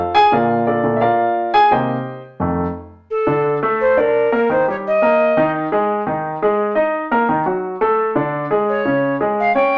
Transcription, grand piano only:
0.00 0.12 F4 medium
0.00 0.12 A4 medium
0.00 0.11 C5 medium
0.00 0.11 F5 medium
0.15 0.32 G#4 medium
0.15 0.32 G#5 loud
0.32 0.82 A#2 medium
0.32 0.82 D3 soft
0.32 1.68 A#3 medium
0.32 0.81 F4 medium
0.32 0.66 A#4 medium
0.32 0.65 D5 medium
0.32 0.81 F5 medium
0.67 1.00 D4 soft
0.67 1.00 A4 medium
0.67 1.00 A#4 soft
0.67 0.99 D5 medium
0.83 1.00 A#2 medium
0.83 1.00 D3 soft
0.83 1.00 A3 medium
0.96 0.99 E5 medium
1.01 1.50 F4 medium
1.01 1.50 A#4 medium
1.01 1.50 D5 medium
1.01 1.50 F5 medium
1.54 1.71 G#4 medium
1.54 1.71 G#5 loud
1.71 1.94 C3 soft
1.71 1.95 D#3 soft
1.71 1.95 A#3 medium
1.71 2.21 G4 medium
1.71 2.20 C5 medium
1.71 2.20 D#5 medium
1.71 2.20 G5 medium
2.40 2.64 F2 medium
2.40 2.64 D#3 medium
2.40 2.64 A3 medium
3.27 3.56 D3 medium
3.27 3.56 D4 medium
3.63 3.91 A3 medium
3.63 3.91 A4 medium
3.97 4.26 D4 medium
3.97 4.26 D5 medium
4.32 4.47 A#3 medium
4.32 4.47 A#4 medium
4.50 4.64 D#3 medium
4.50 4.64 D#4 medium
4.68 4.96 G3 medium
4.68 4.96 G4 medium
5.02 5.31 A#3 medium
5.02 5.31 A#4 medium
5.37 5.66 D#3 medium
5.37 5.66 D#4 medium
5.72 6.01 G#3 medium
5.72 6.01 G#4 medium
6.07 6.35 D#3 medium
6.07 6.35 D#4 medium
6.42 6.71 G#3 medium
6.42 6.71 G#4 medium
6.75 7.04 D#4 medium
6.75 7.04 D#5 medium
7.11 7.26 A#3 medium
7.11 7.26 A#4 medium
7.29 7.43 D#3 medium
7.29 7.43 D#4 medium
7.46 7.75 F#3 medium
7.46 7.75 F#4 medium
7.81 8.10 A3 medium
7.81 8.10 A4 medium
8.15 8.44 D3 medium
8.15 8.44 D4 medium
8.51 8.79 G#3 medium
8.51 8.79 G#4 medium
8.85 9.14 C#3 medium
8.85 9.14 C#4 medium
9.21 9.49 G#3 medium
9.21 9.49 G#4 medium
9.55 9.77 C#4 medium
9.55 9.77 C#5 medium

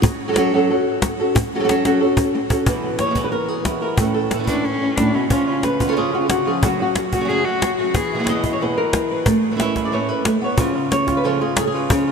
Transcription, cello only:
4.48 4.66 D4 medium
4.65 4.98 C#4 medium
4.96 5.16 D4 medium
5.14 5.30 C#4 medium
5.31 5.54 C#4 medium
7.13 7.30 F#4 medium
7.29 7.47 G#4 medium
7.45 7.77 F#4 medium
7.78 7.96 F#4 medium
7.95 8.20 G#4 medium

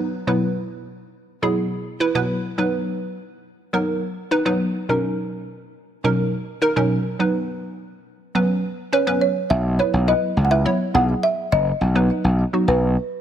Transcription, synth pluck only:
0.27 0.86 B2 medium
0.27 0.86 F#3 medium
0.27 0.86 B3 medium
0.27 0.86 E4 medium
0.27 0.86 B4 medium
1.42 1.72 B2 medium
1.42 1.72 F#3 medium
1.42 1.72 B3 medium
1.42 1.72 E4 medium
1.42 1.72 G#4 loud
2.00 2.08 E4 loud
2.00 2.08 B4 loud
2.15 2.37 B2 loud
2.15 2.37 F#3 medium
2.15 2.37 B3 medium
2.15 2.37 E4 medium
2.15 2.37 B4 loud
2.58 3.17 F#3 medium
2.58 3.17 B3 medium
2.58 3.17 D#4 medium
2.58 3.17 B4 medium
3.73 4.03 F#3 medium
3.73 4.03 B3 medium
3.73 4.03 D#4 medium
3.73 4.03 A#4 loud
4.31 4.38 D#4 loud
4.31 4.39 B4 loud
4.45 4.67 F#3 loud
4.45 4.68 B3 medium
4.45 4.68 D#4 medium
4.45 4.68 B4 loud
4.89 5.47 B2 medium
4.89 5.48 F#3 medium
4.89 5.48 C#4 medium
4.89 5.48 D#4 medium
4.89 5.48 A#4 medium
6.04 6.33 B2 medium
6.04 6.34 F#3 medium
6.04 6.34 C#4 medium
6.04 6.34 D#4 medium
6.04 6.34 A#4 loud
6.62 6.69 D#4 loud
6.62 6.69 A#4 loud
6.76 6.98 B2 loud
6.76 6.98 F#3 medium
6.76 6.98 C#4 medium
6.76 6.98 D#4 medium
6.76 6.98 A#4 loud
7.19 7.78 F#3 medium
7.19 7.78 B3 medium
7.19 7.78 D#4 medium
7.19 7.78 B4 medium
8.35 8.64 F#3 medium
8.35 8.64 B3 medium
8.35 8.64 C#4 medium
8.35 8.64 B4 loud
8.92 9.00 C#4 loud
8.92 9.00 B4 loud
9.07 9.29 F#3 medium
9.07 9.29 B3 medium
9.07 9.29 C#4 medium
9.07 9.29 B4 loud
9.79 9.94 F#3 medium
9.79 9.94 B3 medium
9.79 9.94 E4 medium
9.79 9.94 B4 medium
10.08 10.30 F#3 medium
10.08 10.30 B3 medium
10.08 10.30 E4 medium
10.08 10.30 B4 medium
10.51 10.58 E4 medium
10.51 10.59 B4 medium
10.65 10.80 F#3 medium
10.65 10.80 B3 medium
10.65 10.80 E4 medium
10.65 10.80 C#5 loud
10.94 11.46 F#3 medium
10.94 11.46 B3 medium
10.94 11.46 E4 medium
10.94 11.46 G#4 medium
11.95 12.25 F#3 medium
11.95 12.25 B3 medium
11.95 12.25 D#4 medium
11.95 12.25 B4 medium
12.53 12.90 F#3 medium
12.53 12.90 B3 medium
12.53 12.90 D#4 medium
12.53 12.90 F#4 medium

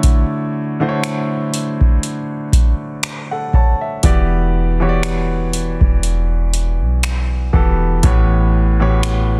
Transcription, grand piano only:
0.00 0.57 D3 medium
0.00 0.58 A3 medium
0.00 0.58 E4 medium
0.00 0.58 F#4 medium
0.00 0.58 C#5 medium
0.80 2.45 D3 medium
0.80 2.45 A3 medium
0.80 2.45 E4 medium
0.80 2.46 F#4 medium
0.80 0.87 C5 medium
0.89 2.49 C#5 medium
3.31 3.53 A4 medium
3.31 3.53 F#5 medium
3.54 3.80 C#5 medium
3.54 3.79 A5 medium
3.81 4.28 E5 medium
4.03 4.66 E3 medium
4.03 4.67 B3 medium
4.03 4.67 F#4 medium
4.03 4.67 G4 medium
4.03 4.67 D5 medium
4.80 6.45 E3 medium
4.80 6.45 B3 medium
4.80 6.45 F#4 medium
4.80 6.46 G4 medium
4.80 4.87 C#5 medium
4.89 6.49 D5 medium
7.53 7.95 E3 medium
7.53 7.96 B3 medium
7.53 7.96 F#4 medium
7.53 7.96 G4 medium
7.53 7.96 A4 medium
8.03 8.66 A2 medium
8.03 8.67 E3 medium
8.03 8.67 B3 medium
8.03 8.67 F#4 medium
8.03 8.67 G4 medium
8.03 8.68 C#5 medium
8.80 9.40 A2 medium
8.80 9.40 E3 medium
8.80 9.40 B3 medium
8.80 9.40 F#4 medium
8.80 9.40 G4 medium
8.80 9.40 C#5 medium

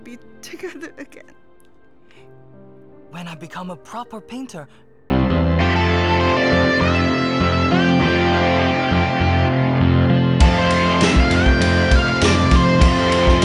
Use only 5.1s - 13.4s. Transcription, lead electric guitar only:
5.61 5.75 G4 medium
5.76 6.17 A4 medium
6.20 6.37 C5 medium
6.37 6.81 D5 medium
6.81 7.73 E5 medium
7.71 9.47 G4 medium
10.41 10.58 A4 medium
10.58 11.04 C5 medium
11.04 11.20 E5 medium
11.20 11.34 F5 medium
11.36 11.95 G5 medium
11.95 12.24 F5 medium
12.25 12.54 D5 medium
12.56 13.45 C5 medium

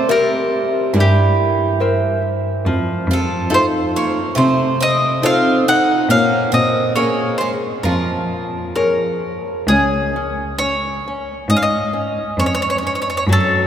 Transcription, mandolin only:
0.11 0.92 A#4 medium
1.00 2.21 G4 medium
3.13 3.54 A4 medium
3.54 3.65 C5 medium
3.96 4.37 C#5 medium
4.38 4.77 C5 medium
4.82 5.26 D#5 medium
5.26 5.68 F5 medium
5.69 6.10 F#5 medium
6.11 6.50 F5 medium
6.54 6.95 D#5 medium
6.96 7.36 C#5 medium
7.38 7.50 C5 medium
7.83 8.74 A#4 medium
8.76 9.64 A#4 medium
9.68 10.55 G#4 medium
10.58 11.49 C#5 medium
11.50 11.56 D#5 medium
11.57 11.63 F5 medium
11.62 12.39 D#5 medium
12.40 12.45 C#5 medium
12.46 12.53 C#5 medium
12.55 12.61 C#5 medium
12.62 12.68 C#5 medium
12.70 12.76 C#5 medium
12.78 12.84 C#5 soft
12.87 12.92 C#5 medium
12.95 13.00 C#5 soft
13.02 13.07 C#5 medium
13.10 13.15 C#5 medium
13.17 13.23 C#5 medium
13.33 13.67 A4 medium

